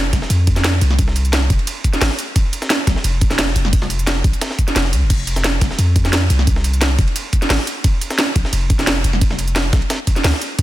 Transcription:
0.00 0.12 F1 medium
0.13 0.21 F1 loud
0.13 kick medium
0.13 snare soft
0.13 closed hi-hat medium
0.13 ride medium
0.22 snare soft
0.30 0.80 F2 medium
0.30 closed hi-hat medium
0.30 ride medium
0.47 kick loud
0.47 closed hi-hat medium
0.47 ride medium
0.56 snare medium
0.56 snare soft
0.56 closed hi-hat soft
0.64 snare loud
0.64 closed hi-hat medium
0.64 ride medium
0.73 snare soft
0.81 1.49 C2 medium
0.81 closed hi-hat medium
0.81 ride medium
0.91 snare soft
0.99 kick loud
0.99 closed hi-hat medium
0.99 ride medium
1.08 snare soft
1.16 closed hi-hat medium
1.16 ride medium
1.25 closed hi-hat soft
1.33 snare loud
1.33 closed hi-hat medium
1.33 ride medium
1.50 1.58 F1 loud
1.50 kick loud
1.50 closed hi-hat medium
1.50 ride medium
1.59 ride soft
1.67 closed hi-hat medium
1.67 ride medium
1.84 kick medium
1.84 closed hi-hat medium
1.93 snare soft
1.93 closed hi-hat soft
2.01 2.10 G#1 medium
2.01 snare loud
2.01 closed hi-hat medium
2.01 open hi-hat medium
2.10 snare soft
2.19 closed hi-hat medium
2.19 ride medium
2.36 kick loud
2.36 closed hi-hat medium
2.36 ride medium
2.53 closed hi-hat medium
2.53 ride medium
2.62 snare medium
2.62 closed hi-hat soft
2.70 snare loud
2.70 closed hi-hat medium
2.70 ride medium
2.87 2.95 A#1 loud
2.87 kick medium
2.87 snare soft
2.87 closed hi-hat medium
2.87 ride medium
2.96 snare soft
3.04 3.54 F1 medium
3.04 closed hi-hat medium
3.04 ride medium
3.21 kick loud
3.21 closed hi-hat medium
3.21 ride medium
3.30 snare medium
3.30 snare soft
3.30 closed hi-hat soft
3.38 snare loud
3.38 closed hi-hat medium
3.38 ride medium
3.48 snare soft
3.56 4.23 F1 medium
3.56 closed hi-hat medium
3.56 ride medium
3.65 snare soft
3.73 kick loud
3.73 closed hi-hat loud
3.73 ride medium
3.82 snare soft
3.90 closed hi-hat medium
3.90 ride medium
3.99 closed hi-hat soft
4.07 snare loud
4.07 closed hi-hat medium
4.07 ride medium
4.24 4.32 A#1 loud
4.24 kick loud
4.24 closed hi-hat medium
4.24 ride medium
4.33 closed hi-hat soft
4.33 ride soft
4.41 snare loud
4.41 closed hi-hat medium
4.41 ride medium
4.50 snare soft
4.59 kick medium
4.59 closed hi-hat medium
4.68 snare soft
4.68 closed hi-hat soft
4.76 4.94 F1 medium
4.76 snare soft
4.76 snare loud
4.76 closed hi-hat medium
4.76 ride medium
4.85 snare soft
4.93 5.03 D2 medium
4.93 closed hi-hat medium
4.93 ride medium
5.02 5.60 F1 medium
5.10 kick loud
5.10 closed hi-hat medium
5.10 crash medium
5.10 ride medium
5.27 closed hi-hat medium
5.27 ride medium
5.36 snare medium
5.36 closed hi-hat soft
5.44 snare loud
5.44 closed hi-hat medium
5.44 ride medium
5.61 5.70 F1 loud
5.61 kick medium
5.61 snare soft
5.61 closed hi-hat medium
5.61 ride medium
5.71 snare soft
5.79 6.29 F2 medium
5.79 closed hi-hat medium
5.79 ride medium
5.96 kick loud
5.96 closed hi-hat medium
5.96 ride medium
6.05 snare soft
6.05 snare medium
6.05 closed hi-hat soft
6.13 snare loud
6.13 closed hi-hat medium
6.13 ride medium
6.22 snare soft
6.30 6.97 C2 medium
6.30 closed hi-hat medium
6.30 ride medium
6.39 snare soft
6.47 kick loud
6.47 closed hi-hat medium
6.47 ride medium
6.56 snare soft
6.64 closed hi-hat medium
6.64 ride medium
6.73 closed hi-hat soft
6.81 snare loud
6.81 closed hi-hat medium
6.81 ride medium
6.99 7.07 F1 loud
6.99 kick loud
6.99 closed hi-hat medium
6.99 ride medium
7.08 ride soft
7.16 closed hi-hat medium
7.16 ride medium
7.33 kick medium
7.33 closed hi-hat medium
7.42 snare soft
7.42 closed hi-hat soft
7.50 7.58 G#1 medium
7.50 snare loud
7.50 closed hi-hat medium
7.50 open hi-hat medium
7.59 snare soft
7.67 closed hi-hat medium
7.67 ride medium
7.84 kick loud
7.84 closed hi-hat medium
7.84 ride medium
8.01 closed hi-hat medium
8.01 ride medium
8.10 snare medium
8.10 closed hi-hat soft
8.18 snare loud
8.18 closed hi-hat medium
8.18 ride medium
8.36 8.44 A#1 loud
8.36 kick medium
8.36 closed hi-hat medium
8.36 ride medium
8.45 snare soft
8.53 9.03 F1 medium
8.53 closed hi-hat medium
8.53 ride medium
8.70 kick loud
8.70 closed hi-hat medium
8.70 ride medium
8.79 snare soft
8.79 snare medium
8.79 closed hi-hat soft
8.87 snare loud
8.87 closed hi-hat medium
8.87 ride medium
8.96 snare soft
9.04 9.72 F1 medium
9.04 closed hi-hat medium
9.04 ride medium
9.13 snare soft
9.21 kick loud
9.21 closed hi-hat medium
9.21 ride medium
9.30 snare soft
9.39 closed hi-hat medium
9.39 ride medium
9.48 closed hi-hat soft
9.56 snare loud
9.56 closed hi-hat medium
9.56 ride medium
9.73 9.81 A#1 loud
9.73 kick loud
9.73 snare loud
9.73 snare soft
9.73 closed hi-hat medium
9.73 ride medium
9.82 ride soft
9.90 snare loud
9.90 closed hi-hat medium
9.90 ride medium
10.07 kick medium
10.07 closed hi-hat medium
10.07 ride medium
10.16 snare soft
10.16 closed hi-hat soft
10.24 10.32 D2 medium
10.24 snare loud
10.24 closed hi-hat medium
10.24 open hi-hat medium
10.33 snare soft
10.41 closed hi-hat medium
10.41 ride medium
10.59 kick loud
10.59 closed hi-hat medium
10.59 ride medium

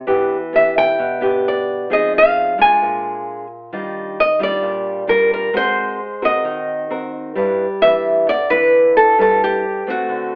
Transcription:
0.07 0.96 E3 medium
0.07 0.36 B3 medium
0.07 0.36 D4 soft
0.07 0.36 G4 medium
0.53 1.17 B3 medium
0.53 1.18 D4 soft
0.53 1.18 G4 soft
0.53 0.75 E5 medium
0.78 1.47 G5 loud
0.99 1.87 B2 medium
1.21 1.85 B3 medium
1.21 1.86 D4 medium
1.21 1.86 G4 medium
1.48 1.88 D5 medium
1.90 2.58 F3 medium
1.90 2.54 C4 medium
1.90 2.54 D#4 medium
1.90 2.55 G#4 medium
1.90 2.12 D#5 medium
2.18 2.61 F5 loud
2.58 3.45 G#3 medium
2.58 3.45 D4 soft
2.58 3.45 F4 medium
2.58 3.46 G#5 medium
2.82 3.70 A#2 medium
3.72 4.61 D#3 medium
3.72 4.17 G3 medium
3.72 4.17 D4 medium
3.72 4.17 F4 medium
4.20 4.42 D#5 medium
4.39 5.04 G3 medium
4.39 5.04 D4 medium
4.39 5.05 F4 medium
4.43 5.12 D5 medium
4.62 5.51 A#2 medium
5.07 5.49 G3 soft
5.07 5.50 D4 soft
5.07 5.50 F4 medium
5.07 5.32 A#4 medium
5.33 5.55 A#4 medium
5.53 6.42 G#3 medium
5.53 5.99 C4 soft
5.53 5.99 F#4 medium
5.53 5.99 A#4 medium
5.53 6.25 C5 medium
6.22 6.87 C4 soft
6.22 6.87 F#4 medium
6.22 6.87 A#4 medium
6.22 7.11 D#5 medium
6.45 7.33 D#3 medium
6.90 7.32 C4 soft
6.90 7.32 F#4 soft
6.90 7.33 A#4 medium
7.35 8.24 G3 medium
7.35 7.65 D4 soft
7.35 7.65 E4 medium
7.35 7.65 B4 medium
7.81 8.27 D4 soft
7.81 8.27 E4 soft
7.81 8.27 B4 medium
7.81 8.28 E5 loud
8.27 9.15 D3 medium
8.27 8.49 D5 loud
8.50 9.14 D4 medium
8.50 9.15 E4 medium
8.50 8.96 B4 medium
8.50 9.15 B4 medium
8.97 9.17 A4 medium
9.18 9.86 G3 medium
9.18 9.63 D4 soft
9.18 9.63 E4 soft
9.18 9.41 A4 medium
9.18 9.63 B4 medium
9.44 9.89 G4 medium
9.87 10.35 A3 medium
9.87 10.35 C4 medium
9.87 10.35 F#4 medium
10.09 10.35 D3 medium

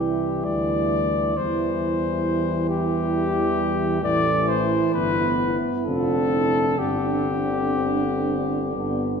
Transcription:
0.00 0.42 C2 soft
0.00 1.34 E3 soft
0.00 1.35 G3 soft
0.00 1.34 E4 soft
0.00 0.46 G4 soft
0.45 1.40 D2 soft
0.45 1.39 D5 medium
1.37 4.03 E2 soft
1.37 3.99 E3 soft
1.37 3.99 G3 soft
1.37 3.99 E4 soft
1.37 2.69 C5 soft
2.69 4.00 G4 medium
4.02 4.78 A1 soft
4.02 5.55 E3 medium
4.02 4.93 A3 soft
4.02 5.83 E4 medium
4.02 4.50 D5 medium
4.48 4.93 C5 medium
4.94 5.57 G1 soft
4.94 5.84 B3 medium
4.94 5.57 B4 medium
5.85 6.82 F1 soft
5.85 6.76 D3 medium
5.85 6.78 C4 soft
5.85 6.33 F4 soft
5.85 6.80 A4 medium
6.31 6.66 E4 soft
6.79 8.75 G1 soft
6.79 8.72 D3 soft
6.79 8.72 C4 soft
6.79 8.72 D4 soft
6.79 9.20 G4 medium
8.74 9.20 G1 soft
8.74 9.20 D3 soft
8.74 9.20 B3 soft
8.74 9.20 D4 soft

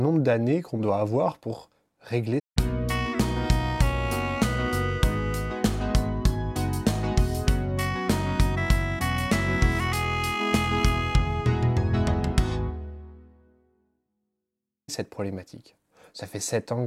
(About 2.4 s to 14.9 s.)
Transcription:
2.57 3.02 B1 loud
2.57 2.91 A#3 medium
2.57 2.91 B3 medium
2.57 2.91 D#4 medium
2.57 2.92 F#4 medium
2.57 kick loud
2.57 closed hi-hat medium
2.89 3.15 F#4 medium
2.89 closed hi-hat medium
3.05 3.26 A#3 medium
3.05 3.26 B3 medium
3.05 3.27 D#4 medium
3.05 3.27 F#4 medium
3.14 3.22 E4 medium
3.19 3.41 B1 loud
3.19 3.83 D#4 medium
3.19 snare loud
3.19 closed hi-hat medium
3.36 3.90 A#3 medium
3.36 3.90 B3 medium
3.36 3.90 D#4 medium
3.36 3.42 F4 medium
3.44 3.94 F#4 medium
3.50 3.72 B1 medium
3.50 kick medium
3.50 closed hi-hat medium
3.80 4.11 B1 medium
3.80 4.44 C#4 medium
3.80 kick medium
3.80 closed hi-hat medium
4.11 4.33 F#1 medium
4.11 4.44 A#3 medium
4.11 4.44 B3 medium
4.11 4.44 D#4 medium
4.11 4.45 F#4 medium
4.11 closed hi-hat medium
4.42 4.64 B1 loud
4.42 5.03 B3 medium
4.42 snare loud
4.42 closed hi-hat medium
4.58 4.91 B3 medium
4.58 4.91 D#4 medium
4.58 4.92 F#4 medium
4.58 4.91 A#4 medium
4.73 4.95 F#1 medium
4.73 closed hi-hat medium
5.03 5.47 G#1 loud
5.03 5.36 G#3 medium
5.03 5.36 B3 medium
5.03 5.61 B3 medium
5.03 5.36 D#4 medium
5.03 5.36 F#4 medium
5.03 kick loud
5.03 closed hi-hat medium
5.34 closed hi-hat medium
5.50 5.71 G#3 medium
5.50 5.71 B3 medium
5.50 5.71 D#4 medium
5.50 5.72 F#4 medium
5.64 5.86 G#1 medium
5.64 snare loud
5.64 closed hi-hat medium
5.80 6.34 G#3 medium
5.80 6.35 B3 medium
5.80 6.35 D#4 medium
5.80 6.35 F#4 medium
5.94 6.17 G#1 medium
5.94 6.23 B5 medium
5.94 kick medium
5.94 closed hi-hat medium
6.25 6.47 G#1 loud
6.25 6.54 G#5 medium
6.25 kick medium
6.25 closed hi-hat medium
6.55 6.78 F#1 medium
6.55 6.89 G#3 medium
6.55 6.89 B3 medium
6.55 6.89 D#4 medium
6.55 6.89 F#4 medium
6.55 6.84 F#5 medium
6.55 closed hi-hat medium
6.73 closed hi-hat soft
6.86 7.09 G#1 loud
6.86 7.15 D#5 medium
6.86 snare loud
6.86 closed hi-hat medium
7.03 7.36 G#3 medium
7.03 7.36 B3 medium
7.03 7.36 D#4 medium
7.03 7.36 F#4 medium
7.17 7.40 E1 medium
7.17 7.46 D#5 medium
7.17 kick medium
7.17 open hi-hat medium
7.35 closed hi-hat medium
7.47 7.92 F#1 loud
7.47 7.80 F#3 medium
7.47 7.81 B3 medium
7.47 7.81 C#4 medium
7.47 7.81 F#4 medium
7.47 kick loud
7.47 closed hi-hat medium
7.79 8.10 F#4 medium
7.79 closed hi-hat medium
7.95 8.16 F#3 medium
7.95 8.16 B3 medium
7.95 8.16 C#4 medium
7.95 8.17 F#4 medium
8.09 8.31 F#1 loud
8.09 8.56 D#4 medium
8.09 snare loud
8.09 closed hi-hat medium
8.25 8.80 F#3 medium
8.25 8.80 B3 medium
8.25 8.80 C#4 medium
8.25 8.80 F#4 medium
8.40 8.62 F#1 loud
8.40 kick medium
8.40 closed hi-hat medium
8.57 8.98 E4 medium
8.70 8.92 F#1 loud
8.70 kick medium
8.70 closed hi-hat medium
9.00 9.23 E1 medium
9.00 9.33 F#3 medium
9.00 9.34 B3 medium
9.00 9.34 C#4 medium
9.00 9.33 F#4 medium
9.00 9.34 F#4 medium
9.00 closed hi-hat medium
9.18 closed hi-hat soft
9.31 9.54 F#1 loud
9.31 9.81 E4 medium
9.31 snare loud
9.31 closed hi-hat medium
9.48 9.62 F#3 medium
9.48 9.61 B3 medium
9.48 9.62 C#4 medium
9.48 9.62 F#4 medium
9.62 10.28 E1 medium
9.62 10.23 G#3 medium
9.62 10.23 B3 medium
9.62 10.24 E4 medium
9.62 10.24 F#4 medium
9.62 kick medium
9.62 open hi-hat medium
9.79 9.94 F#4 medium
9.79 closed hi-hat medium
9.93 11.76 G#4 loud
9.93 closed hi-hat medium
10.24 closed hi-hat medium
10.40 10.61 G#3 medium
10.40 10.61 B3 medium
10.40 10.61 E4 medium
10.40 10.61 G#4 medium
10.54 10.76 E1 loud
10.54 snare loud
10.54 closed hi-hat medium
10.71 11.25 G#3 medium
10.71 11.25 B3 medium
10.71 11.25 E4 medium
10.71 11.25 G#4 loud
10.85 11.07 E1 medium
10.85 kick medium
10.85 closed hi-hat medium
11.15 11.37 E1 loud
11.15 kick medium
11.15 high tom medium
11.45 11.68 E1 medium
11.45 11.79 G#3 medium
11.45 11.79 B3 medium
11.45 11.79 E4 medium
11.45 11.79 F#4 medium
11.45 11.75 A#5 medium
11.45 mid tom medium
11.63 mid tom medium
11.77 12.07 E1 loud
11.77 11.93 G#5 medium
11.77 mid tom medium
11.93 12.26 G#3 medium
11.93 12.26 B3 medium
11.93 12.26 E4 medium
11.93 12.26 F#4 medium
11.93 12.07 E5 medium
12.07 12.29 F#1 medium
12.07 12.36 D#5 medium
12.07 floor tom medium
12.24 floor tom medium
12.38 12.66 G#1 medium
12.38 12.66 G#3 medium
12.38 12.66 B3 medium
12.38 12.66 D#4 medium
12.38 12.66 F#4 medium
12.38 kick loud
12.38 crash medium

